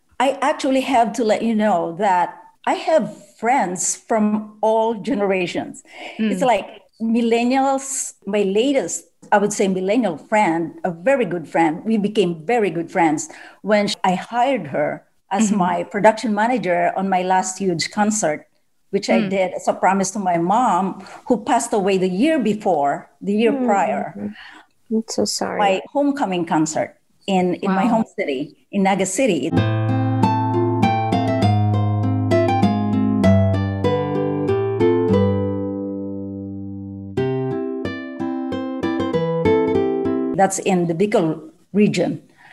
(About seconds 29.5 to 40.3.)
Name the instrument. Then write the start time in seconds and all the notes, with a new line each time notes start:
nylon-string guitar
29.57 A2 C5
29.89 C4
30.23 A3 A5
30.54 F4
30.82 A3 G5
31.12 C4 F5
31.27 E5
31.42 G#2 F5
31.74 C5
32.03 C4
32.31 F4 E5
32.48 G5
32.62 G#3 F5
32.93 C4
33.24 G2 E5
33.53 D4 D5
33.84 D3 B4
34.15 G4
34.48 A2 G4
34.80 C4 F4 A4
35.08 G2 D4 G4
35.13 B4
37.17 C3 G4
37.51 C4 E4
37.85 D5
38.20 C4 E4
38.52 C5
38.83 C4 E4 D5
39.00 C5
39.13 E3 B4
39.45 C4 E4 A4
39.67 A4
39.75 G4
40.05 C4 E4